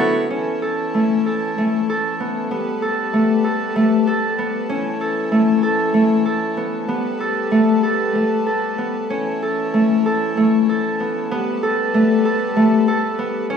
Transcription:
Already playing: D3 F#3 C#4 E4 A4 C#5
0.00 B3
0.30 E3 C#4 A4
0.62 A4
0.94 A3
1.26 A4
1.58 A3
1.90 A4
2.20 B3
2.51 G3 B3
2.82 A4
3.13 A3
3.44 A4
3.76 A3
4.07 A4
4.38 B3
4.68 E3 C#4
5.01 A4
5.32 A3
5.63 A4
5.94 A3
6.25 A4
6.57 B3
6.87 G3 B3
7.20 A4
7.51 A3
7.83 A4
8.15 A3
8.47 A4
8.78 B3
9.10 E3 C#4
9.43 A4
9.74 A3
10.06 A4
10.37 A3
10.69 A4
11.00 B3
11.31 G3 B3
11.63 A4
11.94 A3
12.25 A4
12.56 A3
12.88 A4
13.19 B3
13.50 E3 C#4 A4

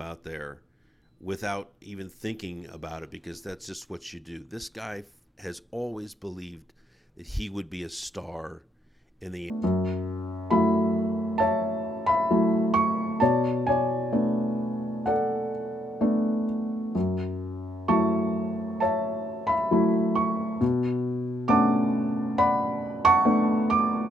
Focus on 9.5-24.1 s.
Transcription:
Already playing: A3 B3 D4 F#4 A4 D5
9.64 F#2
10.50 F#3 A3 E4 E5 B5
11.38 C#5 E5 A5
12.06 E5 B5
12.31 F#3 A3 E4
12.74 C#6
13.20 B2 C#5 D5 A5
13.67 C#5 D5 G#5
14.12 A3 B3 D4
15.06 A4 D5 F#5
16.01 A3 B3 D4
16.95 F#2
17.88 F#3 A3 E4 E5 A5 C#6
18.80 C#5 E5 A5
19.47 E5 B5
19.71 F#3 A3 E4
20.15 C#6
20.61 B2
21.48 A3 B3 C#4 D4 F#5 A5 D6
22.38 D5 F#5 B5
23.05 F#5 A5 C#6
23.25 A3 B3 D4
23.70 D6

